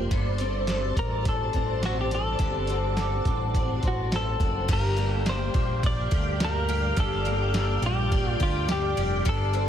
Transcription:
Already playing: twelve-string acoustic guitar A#3 D4 G4, string machine C5
0.11 analog synth bass G1, twelve-string acoustic guitar G2 A4, string machine F#4 D5 A5, kick, closed hi-hat
0.38 twelve-string acoustic guitar C4, closed hi-hat
0.67 twelve-string acoustic guitar A4, snare, closed hi-hat
0.97 analog synth bass A1, twelve-string acoustic guitar C4, clean electric guitar A#4, kick, closed hi-hat
1.25 twelve-string acoustic guitar D4, clean electric guitar A4, kick, closed hi-hat
1.53 analog synth bass A1, twelve-string acoustic guitar C4, kick, closed hi-hat
1.83 clean electric guitar F#4, twelve-string acoustic guitar A4, snare, closed hi-hat
2.01 clean electric guitar G4
2.11 twelve-string acoustic guitar D4, clean electric guitar A4, closed hi-hat
2.39 analog synth bass G1, twelve-string acoustic guitar G2 A4, kick, closed hi-hat
2.67 twelve-string acoustic guitar C4, vibraphone F#5, closed hi-hat
2.97 twelve-string acoustic guitar A4, vibraphone D6, snare, closed hi-hat
3.25 analog synth bass A1, twelve-string acoustic guitar C4, kick, closed hi-hat
3.54 twelve-string acoustic guitar D4, kick, closed hi-hat
3.83 analog synth bass A1, twelve-string acoustic guitar C4, vibraphone C6, kick, closed hi-hat
3.88 clean electric guitar F#4
4.12 twelve-string acoustic guitar A4, clean electric guitar A4, snare, closed hi-hat
4.40 analog synth bass F#1, twelve-string acoustic guitar D4, kick, closed hi-hat
4.68 analog synth bass G1, twelve-string acoustic guitar G2 G4, string machine G4 D5 F5 G5, kick, crash, ride
4.73 clean electric guitar A#4
4.97 twelve-string acoustic guitar A#3, ride
5.14 clean electric guitar A4
5.26 twelve-string acoustic guitar D4, clean electric guitar C5, vibraphone C6, snare, ride, tambourine
5.54 analog synth bass A#1, twelve-string acoustic guitar A#3, kick, ride
5.83 twelve-string acoustic guitar D4, clean electric guitar D5, kick, ride
6.11 analog synth bass D2, twelve-string acoustic guitar G4, kick, ride
6.40 twelve-string acoustic guitar D4, snare, ride, tambourine
6.44 clean electric guitar A#4
6.69 twelve-string acoustic guitar G4, vibraphone F6, ride
6.97 analog synth bass G1, twelve-string acoustic guitar G2 G4, clean electric guitar A4, kick, ride
7.25 twelve-string acoustic guitar A#3, ride
7.54 twelve-string acoustic guitar D4, snare, ride, tambourine
7.82 analog synth bass A#1, twelve-string acoustic guitar A#3, ride
7.86 clean electric guitar G4
8.12 twelve-string acoustic guitar D4, kick, ride
8.31 clean electric guitar F4
8.40 analog synth bass D2, clean electric guitar F4, twelve-string acoustic guitar G4, kick, ride
8.67 twelve-string acoustic guitar D4, vibraphone D6, snare, ride, tambourine
8.72 clean electric guitar G4
8.86 vibraphone F6
8.97 analog synth bass F1, twelve-string acoustic guitar G4, ride
9.25 analog synth bass G1, twelve-string acoustic guitar G2 A4, string machine A4 F#5 C6, clean electric guitar A4, kick, ride
9.53 twelve-string acoustic guitar C4, ride

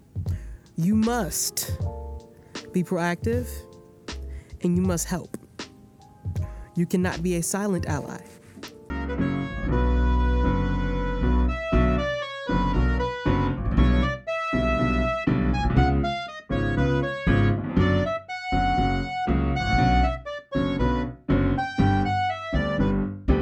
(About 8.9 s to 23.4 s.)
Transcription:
Already playing: upright piano C#2 C#3 F#3 A#3 E4, upright bass C#2, bandoneon A#4
9.09 bandoneon B4
9.18 upright bass F#1, upright piano F#2 C#3 F#3 A#3 E4, bandoneon C#5
9.50 upright bass G#1, upright piano G#1
9.56 upright bass A1, upright piano A1
9.62 upright bass A#1, upright piano A#1 D3
9.68 upright bass B1, upright piano B1 B2 F#3 B3 F#4, bandoneon B4
10.43 upright bass F#1, upright piano F#1 F#2 D3 F#3 B3
10.47 upright piano F#4
11.21 upright bass B1, upright piano B1 B2 D3 F#3 B3 F#4
11.48 bandoneon E5
11.72 upright piano B1 B2 D3 F#3 B3 F#4, upright bass B1
11.98 bandoneon D5
12.21 bandoneon C#5
12.47 upright piano F#1 F#2 D3 F#3 B3 F#4, upright bass F#1, bandoneon B4
12.73 upright piano B1 B2 D3 F#3 B3 F#4, upright bass B1, bandoneon A#4
12.99 bandoneon B4
13.25 upright piano F#1 F#2 D3 F#3 B3 F#4, upright bass F#1
13.57 upright piano G#1, upright bass G#1
13.64 upright piano A1, upright bass A1
13.71 upright bass A#1, upright piano A#1
13.77 upright bass B1, upright piano B1 B2 D3 G3 B3 E4, bandoneon C#5
14.02 bandoneon D5
14.27 bandoneon E5
14.52 upright piano B1 B2 D3 G3 B3 E4, upright bass B1
14.77 upright bass B1, upright piano B1 B2 D3 G3 B3 E4
15.27 upright piano B1 B2 D3 G3 B3 E4, upright bass B1
15.53 bandoneon G#5
15.58 upright piano A#1, upright bass A#1
15.63 upright piano B1, upright bass B1
15.70 upright piano C2, upright bass C2
15.75 upright piano C#2 C#3 G#3 B3 F4, upright bass C#2, bandoneon F#5
16.04 bandoneon F5
16.28 bandoneon D#5
16.49 upright piano G#1 G#2 C#3 G#3 B3 F4, upright bass G#1, bandoneon C#5
16.77 upright bass C#2, upright piano C#2 C#3 G#3 B3 F4, bandoneon B4
17.03 bandoneon C#5
17.27 upright bass G#1, upright piano G#1 G#2 C#3 G#3 B3 F4
17.58 upright piano D#2
17.64 upright piano E2
17.69 upright piano F2
17.76 upright bass F#1, upright piano F#2 D3 F#3 B3 F#4, bandoneon D5
18.06 bandoneon E5
18.29 bandoneon F#5
18.52 upright bass F#1, upright piano F#2 D3 F#3 B3 F#4
18.77 upright bass F#1, upright piano F#2 C#3 F#3 A#3 F#4
19.27 upright piano C#2 C#3 F#3 A#3 F#4, upright bass C#2
19.56 bandoneon F#5
19.60 upright bass G#1, upright piano G#1
19.66 upright piano A1, upright bass A1
19.70 upright piano A#1, upright bass A#1
19.78 upright piano B1 B2 D3 B3 C#4 F#4, upright bass B1
20.03 bandoneon E5
20.26 bandoneon D5
20.52 upright piano F#1 F#2 D3 B3 C#4 F#4, upright bass F#1, bandoneon C#5
20.79 upright bass B1, upright piano B1 B2 D3 B3 C#4 F#4, bandoneon B4
21.28 upright piano F#1 F#2 D3 B3 C#4 F#4, upright bass F#1
21.58 bandoneon G5
21.78 upright piano G1 G2 D3 G3 B3 G4, upright bass G1
22.05 bandoneon F#5
22.30 bandoneon E5
22.52 upright piano D2 D3 G3 B3 G4, upright bass D2, bandoneon D5
22.78 upright bass G1, upright piano G1 G2 D3 G3 B3 G4, bandoneon B4
23.28 upright bass D2, upright piano D2 D3 G3 B3 G4

